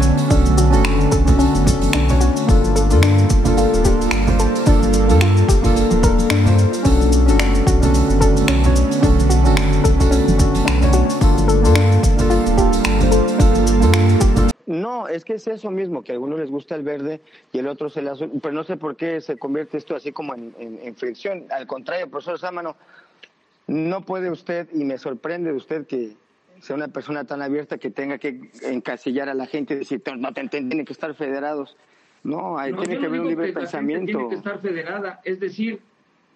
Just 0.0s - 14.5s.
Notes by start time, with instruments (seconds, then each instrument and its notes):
Already playing: sub bass B1, ambient pad D3 A3 B3, synth keys C#4 D4 F#4 C#5
0.02 cabasa
0.17 open hi-hat, cabasa
0.28 sub bass B1, synth keys C#4 D4 F#4 A4, synth arpeggio sound D4, kick, open hi-hat, cabasa
0.46 muted conga, cabasa
0.58 synth arpeggio sound F#4, cabasa
0.70 sub bass F#1, synth keys C#4 D4 F#4, open hi-hat, cabasa
0.74 synth keys A4
0.84 finger snap, open hi-hat, cabasa
1.01 cabasa
1.12 sub bass B1, synth arpeggio sound A4, kick, cabasa
1.25 synth keys C#4 D4 F#4 A4, kick, open hi-hat, low conga, cabasa
1.39 synth arpeggio sound C#4, open hi-hat, cabasa
1.54 sub bass F#1, muted conga, high conga, cabasa
1.64 synth keys C#4 D4 F#4 A4, kick, muted conga, low conga, cabasa
1.81 open hi-hat, muted conga, cabasa
1.93 sub bass B1, synth arpeggio sound D4, finger snap, cabasa
2.07 synth keys C#4 D4 F#4 C#5, open hi-hat, low conga, cabasa
2.20 synth arpeggio sound F#4, cabasa
2.36 open hi-hat, cabasa
2.47 sub bass G1, ambient pad G3 A#3 F4 A4, synth keys A#3 D4 F4 A4, kick, open hi-hat, cabasa
2.64 muted conga, cabasa
2.76 synth arpeggio sound A4, cabasa
2.89 sub bass G2, synth keys A#3 D4 F4 A4, open hi-hat, cabasa
3.03 synth arpeggio sound D4, finger snap, open hi-hat, cabasa
3.18 cabasa
3.30 sub bass G1, kick, cabasa
3.45 synth keys A#3 D4 F4 A4, open hi-hat, low conga, cabasa
3.57 synth arpeggio sound F4, open hi-hat, cabasa
3.73 sub bass D1, cabasa
3.83 synth keys A#3 D4 F4 A4, synth arpeggio sound G4, kick, cabasa
4.01 open hi-hat, cabasa
4.11 sub bass G1, finger snap, open hi-hat, cabasa
4.26 synth keys A#3 D4 F4 C5, open hi-hat, muted conga, low conga, cabasa
4.39 synth arpeggio sound A4, cabasa
4.55 open hi-hat, cabasa
4.65 sub bass G1, synth keys A#3 D4 F4 A4, synth arpeggio sound D4, kick, open hi-hat, cabasa
4.82 muted conga, cabasa
4.93 cabasa
5.08 sub bass G2, synth keys A#3 D4 F4 A4, open hi-hat, high conga, cabasa
5.21 synth arpeggio sound F4, finger snap, open hi-hat, cabasa
5.37 cabasa
5.48 sub bass G1, synth arpeggio sound G4, kick, cabasa
5.62 synth keys A#3 D4 F4 A4, kick, open hi-hat, low conga, cabasa
5.76 open hi-hat, cabasa
5.91 sub bass D1, muted conga, high conga, cabasa
6.02 synth keys A#3 D4 F4 A4, synth arpeggio sound A#4, kick, muted conga, low conga, cabasa
6.18 open hi-hat, muted conga, cabasa
6.30 sub bass G2, synth arpeggio sound D4, finger snap, open hi-hat, cabasa
6.44 synth keys A#3 D4 F4 C5, open hi-hat, low conga, cabasa
6.58 cabasa
6.73 open hi-hat, cabasa
6.83 sub bass B1, ambient pad D3 A3 B3, synth keys C#4 D4 F#4, synth arpeggio sound C#4, kick, open hi-hat, cabasa
6.87 synth keys A4
7.01 muted conga, cabasa
7.12 cabasa
7.26 sub bass F#1, synth keys C#4 D4 F#4 A4, open hi-hat, cabasa
7.39 synth arpeggio sound D4, finger snap, open hi-hat, cabasa
7.55 cabasa
7.67 sub bass B1, synth arpeggio sound F#4, kick, cabasa
7.81 synth keys C#4 D4 F#4 A4, open hi-hat, low conga, cabasa
7.94 open hi-hat, cabasa
8.09 sub bass F#1, cabasa
8.20 synth keys C#4 D4 F#4 A4, synth arpeggio sound A4, kick, cabasa
8.36 open hi-hat, cabasa
8.48 sub bass B1, synth arpeggio sound C#4, finger snap, open hi-hat, cabasa
8.62 synth keys C#4 D4 F#4 C#5, open hi-hat, muted conga, low conga, cabasa
8.76 cabasa
8.91 open hi-hat, cabasa
9.01 sub bass B1, synth keys C#4 D4 F#4 A4, synth arpeggio sound D4, kick, open hi-hat, cabasa
9.19 muted conga, cabasa
9.30 synth arpeggio sound F#4, cabasa
9.43 sub bass F#1, synth keys C#4 D4 F#4 A4, open hi-hat, cabasa
9.57 finger snap, open hi-hat, cabasa
9.73 cabasa
9.84 sub bass B1, synth arpeggio sound A4, kick, cabasa
9.97 synth keys C#4 D4 F#4 A4, kick, open hi-hat, low conga, cabasa
10.11 synth arpeggio sound C#4, open hi-hat, cabasa
10.28 sub bass F#1, muted conga, high conga, cabasa
10.37 synth keys C#4 D4 F#4 A4, kick, muted conga, low conga, cabasa
10.54 open hi-hat, muted conga, cabasa
10.65 sub bass B1, synth arpeggio sound D4, finger snap, open hi-hat, cabasa
10.80 synth keys C#4 D4 F#4 C#5, open hi-hat, low conga, cabasa
10.93 synth arpeggio sound F#4, cabasa
11.09 open hi-hat, cabasa
11.20 sub bass G1, ambient pad G3 A#3 F4 A4, synth keys A#3 D4 F4 A4, kick, open hi-hat, cabasa
11.37 muted conga, cabasa
11.48 synth arpeggio sound A4, cabasa
11.63 sub bass G2, synth keys A#3 D4 F4 A4, open hi-hat, cabasa
11.75 synth arpeggio sound D4, finger snap, open hi-hat, cabasa
11.92 cabasa
12.03 sub bass G1, kick, cabasa
12.17 synth keys A#3 D4 F4 A4, open hi-hat, low conga, cabasa
12.30 synth arpeggio sound F4, open hi-hat, cabasa
12.46 sub bass D1, cabasa
12.57 synth keys A#3 D4 F4 A4, synth arpeggio sound G4, kick, cabasa
12.73 open hi-hat, cabasa
12.84 sub bass G1, finger snap, open hi-hat, cabasa
12.99 synth keys A#3 D4 F4, open hi-hat, muted conga, low conga, cabasa
13.03 synth keys C5
13.11 synth arpeggio sound A4, cabasa
13.28 open hi-hat, cabasa
13.38 sub bass G1, synth keys A#3 D4 F4 A4, synth arpeggio sound D4, kick, open hi-hat, cabasa
13.55 open hi-hat, muted conga, cabasa
13.67 cabasa
13.80 sub bass G2, synth keys A#3 D4 F4 A4, open hi-hat, cabasa
13.94 synth arpeggio sound F4, finger snap, open hi-hat, cabasa
14.09 open hi-hat, cabasa
14.20 sub bass G1, synth arpeggio sound G4, kick, cabasa
14.34 synth keys A#3 D4 F4 A4, kick, open hi-hat, low conga, cabasa